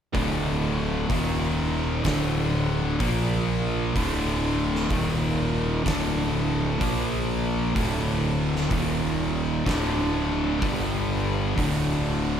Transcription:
0.13 1.05 D1 loud
0.13 1.08 D2 medium
0.13 1.08 A2 loud
0.13 1.08 D3 loud
0.13 kick loud
0.13 open hi-hat medium
1.08 2.00 D#1 loud
1.08 2.03 D#2 loud
1.08 2.03 A#2 loud
1.08 2.03 D#3 loud
1.08 kick loud
1.08 open hi-hat medium
2.04 2.96 D1 loud
2.04 2.99 D2 medium
2.04 2.99 A2 loud
2.04 3.00 D3 loud
2.04 kick medium
2.04 snare loud
2.04 open hi-hat medium
2.99 3.91 A#1 medium
2.99 3.93 A#2 loud
2.99 3.93 F3 loud
2.99 3.94 A#3 loud
2.99 kick loud
2.99 open hi-hat medium
3.94 4.86 D1 loud
3.94 4.88 D2 loud
3.94 4.89 A2 medium
3.94 4.89 D3 loud
3.94 kick loud
3.94 open hi-hat medium
4.75 snare soft
4.89 5.82 D#1 medium
4.89 5.84 D#2 loud
4.89 5.84 A#2 loud
4.89 5.84 D#3 loud
4.89 kick loud
4.89 open hi-hat medium
5.84 6.77 D1 loud
5.84 6.79 D2 loud
5.84 6.79 A2 loud
5.84 6.80 D3 loud
5.84 kick loud
5.84 snare loud
5.84 open hi-hat medium
6.80 7.72 A#1 medium
6.80 7.74 A#2 loud
6.80 7.75 F3 loud
6.80 7.75 A#3 loud
6.80 kick loud
6.80 open hi-hat medium
7.74 8.67 D1 loud
7.74 8.69 D2 medium
7.74 8.70 A2 loud
7.74 8.70 D3 loud
7.74 kick loud
7.74 open hi-hat medium
8.56 snare soft
8.71 9.62 D#1 loud
8.71 9.65 D#2 medium
8.71 9.66 A#2 loud
8.71 9.66 D#3 loud
8.71 kick medium
8.71 open hi-hat medium
9.66 10.58 D1 medium
9.66 10.60 D2 loud
9.66 10.61 A2 loud
9.66 10.61 D3 loud
9.66 kick loud
9.66 snare loud
9.66 open hi-hat medium
10.61 11.53 G1 loud
10.61 11.56 G2 medium
10.61 11.56 D3 loud
10.61 11.56 G3 loud
10.61 kick loud
10.61 open hi-hat medium
11.57 12.40 D1 medium
11.57 12.40 D2 medium
11.57 12.40 A2 loud
11.57 12.40 D3 loud
11.57 kick loud
11.57 open hi-hat medium

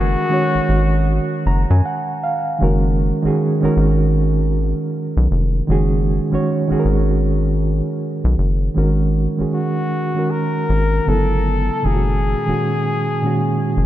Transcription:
0.00 0.16 F#1 loud
0.00 0.26 D#3 medium
0.00 0.27 G#3 medium
0.00 0.27 C#4 medium
0.00 0.28 F#4 medium
0.00 1.42 F#4 loud
0.00 0.32 A#4 medium
0.29 1.76 D#3 medium
0.29 1.77 G#3 medium
0.29 1.77 C#4 medium
0.29 1.78 F#4 medium
0.33 1.79 C#5 medium
0.55 0.60 G#1 soft
0.69 1.20 G#1 medium
1.46 1.66 F#1 loud
1.46 1.69 A#5 medium
1.70 1.82 F#2 loud
1.70 1.84 G#5 medium
1.85 2.21 F#5 medium
2.23 2.59 F5 medium
2.59 3.12 F#1 medium
2.59 3.18 D#3 medium
2.59 3.19 G#3 medium
2.59 3.19 C#4 medium
2.59 3.20 F#4 medium
2.63 3.20 A#4 medium
3.22 3.30 G#1 soft
3.22 3.58 D#3 medium
3.22 3.59 G#3 medium
3.22 3.60 C#4 medium
3.22 3.60 F#4 medium
3.27 3.61 G#4 medium
3.60 3.68 G#1 soft
3.60 5.03 D#3 medium
3.60 5.04 G#3 medium
3.60 5.04 C#4 medium
3.60 5.05 F#4 medium
3.65 5.05 A#4 medium
3.77 4.74 G#1 medium
5.17 5.28 B1 medium
5.31 5.62 F1 medium
5.67 6.20 F#1 medium
5.67 6.26 D#3 medium
5.67 6.27 G#3 medium
5.67 6.27 C#4 medium
5.67 6.28 F#4 medium
5.72 6.28 G#4 medium
6.30 6.38 G#1 soft
6.30 6.66 D#3 medium
6.30 6.67 G#3 medium
6.30 6.67 C#4 medium
6.30 6.68 F#4 medium
6.35 6.68 C#5 medium
6.68 6.76 G#1 soft
6.68 8.11 D#3 medium
6.68 8.12 G#3 medium
6.68 8.12 C#4 medium
6.68 8.13 F#4 medium
6.73 6.76 G#4 medium
6.80 8.17 A#4 medium
6.85 7.82 G#1 medium
8.24 8.36 B1 medium
8.38 8.69 F#1 medium
8.74 9.28 G#1 medium
8.74 9.33 D#3 medium
8.74 9.34 G#3 medium
8.74 9.35 C#4 medium
8.74 9.35 F#4 medium
8.78 9.36 A#4 medium
9.37 9.45 G#1 soft
9.37 10.09 D#3 medium
9.37 10.09 G#3 medium
9.37 10.10 C#4 medium
9.37 10.11 F#4 soft
9.41 10.11 G#4 medium
9.54 10.32 F#4 medium
10.14 11.06 D#3 medium
10.14 11.07 G#3 medium
10.14 11.07 C#4 soft
10.14 11.08 F#4 soft
10.19 11.08 A#4 medium
10.31 11.10 A#4 medium
10.70 11.00 G#1 medium
11.05 11.70 G1 medium
11.05 11.80 C#3 medium
11.05 11.80 F#3 medium
11.05 11.81 B3 medium
11.05 11.81 E4 medium
11.05 11.87 A4 medium
11.10 11.82 A4 medium
11.82 12.35 F#1 medium
11.82 12.41 A#2 medium
11.82 12.42 D#3 medium
11.82 12.42 G#3 medium
11.82 12.43 C#4 medium
11.82 13.85 G#4 medium
11.87 11.93 F4 medium
11.93 12.47 F#4 medium
12.45 12.53 F#1 soft
12.45 13.17 A#2 medium
12.45 13.17 D#3 medium
12.45 13.18 G#3 soft
12.45 13.18 C#4 medium
12.49 13.19 F#4 medium
13.22 13.85 A#2 medium
13.22 13.85 D#3 medium
13.22 13.85 G#3 medium
13.22 13.85 C#4 medium
13.26 13.85 F#4 medium
13.77 13.85 F#1 medium

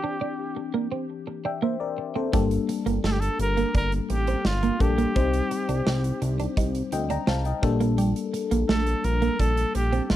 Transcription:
0.00 0.28 E3 medium
0.00 0.28 C4 medium
0.00 0.29 D4 medium
0.00 0.16 D4 medium
0.00 0.29 G4 medium
0.00 0.57 G4 medium
0.21 0.34 D4 medium
0.57 muted clean electric guitar stroke soft
0.74 0.86 A#3 medium
0.92 1.04 C4 medium
1.27 muted clean electric guitar stroke soft
1.45 1.57 D4 medium
1.45 1.62 E5 medium
1.45 1.62 G5 medium
1.62 1.75 A#3 medium
1.62 1.80 C5 medium
1.62 1.80 E5 medium
1.80 2.14 A#4 medium
1.80 2.14 D5 medium
1.98 muted clean electric guitar stroke soft
2.16 2.28 C4 medium
2.16 2.33 A4 soft
2.16 2.49 C5 medium
2.33 2.59 G1 medium
2.33 3.41 G3 medium
2.33 2.46 G3 medium
2.33 3.41 A#3 medium
2.33 3.41 D4 medium
2.33 3.41 A4 medium
2.33 kick loud
2.33 closed hi-hat medium
2.51 closed hi-hat medium
2.69 muted clean electric guitar stroke soft
2.69 closed hi-hat medium
2.86 2.99 G1 medium
2.86 2.98 A#3 medium
2.86 closed hi-hat soft
3.04 3.29 G1 medium
3.04 3.16 A3 medium
3.04 3.14 A4 medium
3.04 snare medium
3.12 3.22 G4 medium
3.20 3.40 A4 medium
3.20 closed hi-hat medium
3.39 3.65 G1 medium
3.39 3.73 A#4 medium
3.39 muted clean electric guitar stroke soft
3.39 closed hi-hat medium
3.57 3.69 A#3 medium
3.57 closed hi-hat soft
3.75 4.00 G1 loud
3.75 3.87 D4 medium
3.75 3.92 A#4 loud
3.75 kick medium
3.75 closed hi-hat medium
3.92 closed hi-hat soft
4.10 4.36 A1 medium
4.10 4.48 G4 medium
4.10 muted clean electric guitar stroke soft
4.10 closed hi-hat medium
4.27 4.40 C4 medium
4.27 closed hi-hat soft
4.45 4.71 G1 loud
4.45 4.83 F4 medium
4.45 snare medium
4.63 4.75 A#3 medium
4.63 closed hi-hat soft
4.80 5.06 A#1 medium
4.80 5.07 G3 medium
4.80 5.07 A#3 medium
4.80 5.07 D4 medium
4.80 6.22 G4 medium
4.80 5.08 A4 medium
4.80 muted clean electric guitar stroke soft
4.80 kick medium
4.80 closed hi-hat medium
4.98 5.10 A#3 medium
4.98 closed hi-hat medium
5.15 5.41 C2 loud
5.15 6.23 G3 medium
5.15 5.28 C4 medium
5.15 6.24 C4 medium
5.15 6.24 D#4 medium
5.15 6.24 C5 medium
5.15 kick loud
5.15 closed hi-hat medium
5.33 closed hi-hat medium
5.51 muted clean electric guitar stroke soft
5.51 closed hi-hat medium
5.69 5.82 C2 medium
5.69 5.81 D4 medium
5.69 closed hi-hat soft
5.87 6.12 C2 medium
5.87 5.99 C4 medium
5.87 snare medium
6.04 closed hi-hat medium
6.22 6.47 C2 loud
6.22 muted clean electric guitar stroke soft
6.22 closed hi-hat medium
6.40 6.52 D4 medium
6.40 closed hi-hat soft
6.57 6.83 C2 medium
6.57 6.70 D#4 medium
6.57 kick medium
6.57 closed hi-hat medium
6.75 closed hi-hat soft
6.92 7.18 D2 medium
6.92 7.10 D#5 soft
6.92 7.09 G5 medium
6.92 muted clean electric guitar stroke soft
6.92 closed hi-hat medium
7.10 7.22 D4 medium
7.10 7.27 G5 medium
7.10 7.27 A#5 medium
7.10 closed hi-hat soft
7.27 7.53 C2 medium
7.27 7.40 C4 medium
7.27 7.45 F5 medium
7.27 7.45 A5 medium
7.27 snare medium
7.45 7.79 D#5 soft
7.45 7.79 G5 medium
7.45 closed hi-hat soft
7.62 8.14 A#1 loud
7.62 8.76 G3 medium
7.62 8.76 A#3 medium
7.62 8.76 D4 medium
7.62 8.76 A4 loud
7.62 muted clean electric guitar stroke soft
7.62 kick loud
7.62 closed hi-hat medium
7.81 7.93 A#3 medium
7.81 closed hi-hat medium
7.98 8.10 G3 medium
7.98 closed hi-hat medium
8.16 closed hi-hat medium
8.34 muted clean electric guitar stroke soft
8.34 closed hi-hat medium
8.51 8.64 A#1 medium
8.51 8.64 A#3 medium
8.51 closed hi-hat soft
8.69 8.95 A#1 loud
8.69 8.81 A3 medium
8.69 9.06 A4 medium
8.69 snare medium
8.87 closed hi-hat medium
9.04 9.30 A#1 medium
9.04 9.42 A#4 medium
9.04 muted clean electric guitar stroke soft
9.04 closed hi-hat medium
9.22 9.34 A#3 medium
9.22 closed hi-hat soft
9.39 9.65 A#1 loud
9.39 9.52 D4 medium
9.39 9.75 A4 loud
9.39 kick medium
9.39 closed hi-hat medium
9.57 closed hi-hat soft
9.75 10.00 A#1 medium
9.75 10.05 G4 medium
9.75 muted clean electric guitar stroke soft
9.75 closed hi-hat medium
9.92 10.05 C4 medium
9.92 closed hi-hat soft
10.05 10.12 G4 medium
10.10 10.15 A#1 medium
10.10 10.15 F4 medium
10.10 snare medium

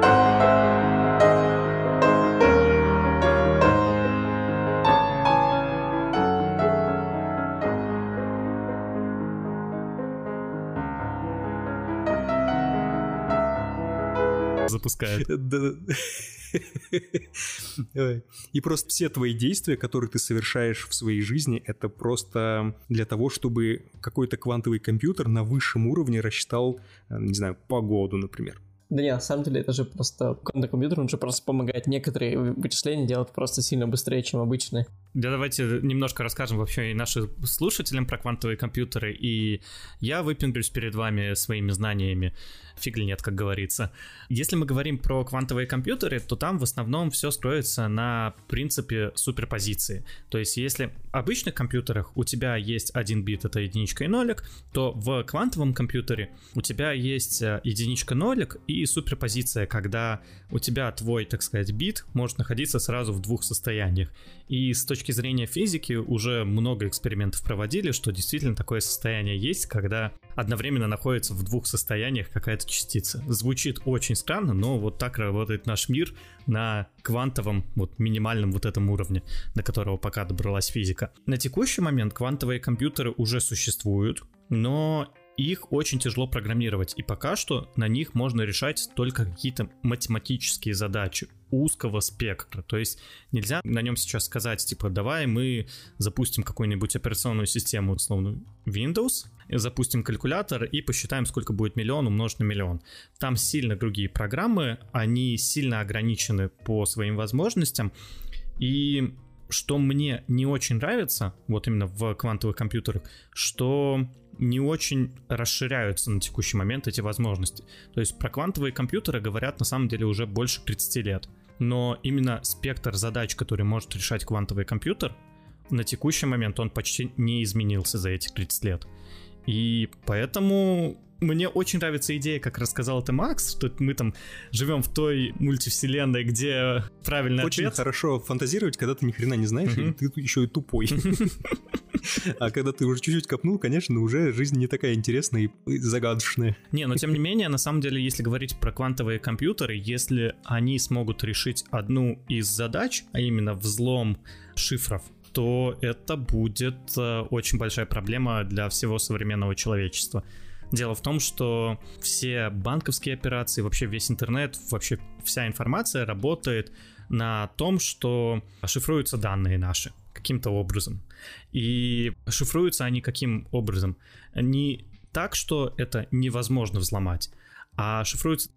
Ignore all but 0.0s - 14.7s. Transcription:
0.02 2.39 G#1 medium
0.02 2.39 G#2 medium
0.02 0.40 C5 medium
0.02 0.43 F#5 loud
0.25 0.56 G#3 medium
0.40 0.75 C4 medium
0.40 1.17 G#4 medium
0.40 1.21 E5 medium
0.63 0.95 G#3 medium
0.82 1.14 D#3 medium
1.03 1.35 G#3 medium
1.20 1.55 D#3 medium
1.20 1.98 G#4 medium
1.20 2.01 D#5 loud
1.44 1.75 G#3 medium
1.65 1.96 D#3 medium
1.85 2.16 C4 soft
2.02 2.36 G#3 medium
2.02 2.40 D#4 medium
2.02 2.42 C5 loud
2.24 2.43 D#3 medium
2.40 3.61 D#1 medium
2.40 3.03 C#4 medium
2.40 3.23 A#4 loud
2.44 3.61 D#2 medium
2.65 2.97 D#3 medium
2.85 3.17 G3 medium
3.05 3.37 C#4 medium
3.22 3.56 G3 medium
3.22 3.60 F4 medium
3.22 3.63 C#5 loud
3.45 3.64 D#3 medium
3.61 4.83 G#2 medium
3.61 4.82 D#4 medium
3.61 4.86 C5 loud
3.86 4.17 G#3 soft
4.05 4.37 C4 medium
4.25 4.58 G#3 medium
4.48 4.80 D#3 medium
4.67 4.87 G#3 medium
4.85 6.13 A1 medium
4.85 5.25 C#5 medium
4.85 5.28 A5 medium
5.09 5.42 C#3 soft
5.25 5.63 E3 soft
5.25 6.11 C#5 medium
5.25 6.14 G#5 medium
5.52 5.85 C#4 medium
5.72 6.07 E3 soft
5.92 6.15 E4 medium
6.13 7.60 F#2 medium
6.13 6.58 A4 medium
6.13 6.61 F#5 medium
6.40 6.77 D#3 soft
6.59 7.02 A3 soft
6.59 7.59 G#4 medium
6.59 7.62 E5 medium
6.88 7.28 C#4 soft
7.13 7.54 D#4 soft
7.37 7.64 C#4 soft
7.61 10.71 G#1 soft
7.61 10.72 G#2 soft
7.61 10.20 G#4 medium
7.61 10.24 D#5 medium
7.89 8.31 G#3 soft
8.17 8.58 C4 soft
8.44 8.84 D#4 soft
8.69 9.09 C4 soft
8.95 9.35 G#3 soft
9.21 9.61 D#3 soft
9.45 9.87 G#3 soft
9.72 10.15 D#4 soft
9.98 10.41 C4 soft
10.26 10.66 G#3 soft
10.53 10.76 D#3 soft
10.76 12.05 C#2 medium
10.99 11.35 G#2 soft
11.22 11.57 E3 soft
11.44 11.79 G#3 soft
11.66 12.01 C#4 soft
11.88 12.09 E4 soft
12.06 13.30 C2 medium
12.06 12.28 D#5 medium
12.29 12.63 C3 soft
12.29 12.50 E5 medium
12.48 13.32 F#5 medium
12.52 12.84 D#3 soft
12.73 13.05 G#3 soft
12.92 13.25 D#4 soft
13.12 13.33 G#3 soft
13.28 14.68 C#2 medium
13.28 14.15 E5 medium
13.55 13.88 G#2 soft
13.77 14.09 E3 soft
13.98 14.30 G#3 soft
14.15 14.51 G#4 soft
14.15 14.58 B4 medium
14.40 14.68 E4 soft
14.57 14.68 G#4 soft
14.57 14.68 C#5 medium

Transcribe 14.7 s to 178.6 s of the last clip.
запускает. И просто все твои действия, которые ты совершаешь в своей жизни, это просто для того, чтобы какой-то квантовый компьютер на высшем уровне рассчитал, э, не знаю, погоду, например. Да нет, на самом деле это же просто квантовый компьютер, он же просто помогает некоторые вычисления делать просто сильно быстрее, чем обычные. Да, давайте немножко расскажем вообще и нашим слушателям про квантовые компьютеры, и я выпендрюсь перед вами своими знаниями. Фиг ли нет, как говорится. Если мы говорим про квантовые компьютеры, то там в основном все строится на принципе суперпозиции. То есть, если в обычных компьютерах у тебя есть один бит, это единичка и нолик, то в квантовом компьютере у тебя есть э, единичка нолик и суперпозиция, когда у тебя твой, так сказать, бит может находиться сразу в двух состояниях. И с точки зрения физики уже много экспериментов проводили, что действительно такое состояние есть, когда одновременно находится в двух состояниях какая-то частица. Звучит очень странно, но вот так работает наш мир на квантовом, вот минимальном вот этом уровне, до которого пока добралась физика. На текущий момент квантовые компьютеры уже существуют, но их очень тяжело программировать, и пока что на них можно решать только какие-то математические задачи узкого спектра. То есть нельзя на нем сейчас сказать, типа, давай мы запустим какую-нибудь операционную систему, условно, Windows, запустим калькулятор и посчитаем, сколько будет миллион умножить на миллион. Там сильно другие программы, они сильно ограничены по своим возможностям, и что мне не очень нравится, вот именно в квантовых компьютерах, что не очень расширяются на текущий момент эти возможности. То есть про квантовые компьютеры говорят на самом деле уже больше 30 лет. Но именно спектр задач, который может решать квантовый компьютер, на текущий момент он почти не изменился за эти 30 лет. И поэтому мне очень нравится идея, как рассказал это Макс, что мы там живем в той мультивселенной, где правильно Очень ответ... хорошо фантазировать, когда ты ни хрена не знаешь, и ты еще и тупой. А когда ты уже чуть-чуть копнул, конечно, уже жизнь не такая интересная и загадочная. Не, но тем не менее, на самом деле, если говорить про квантовые компьютеры, если они смогут решить одну из задач, а именно взлом шифров, то это будет э, очень большая проблема для всего современного человечества. Дело в том, что все банковские операции, вообще весь интернет, вообще вся информация работает на том, что шифруются данные наши каким-то образом. И шифруются они каким образом? Не так, что это невозможно взломать, а шифруются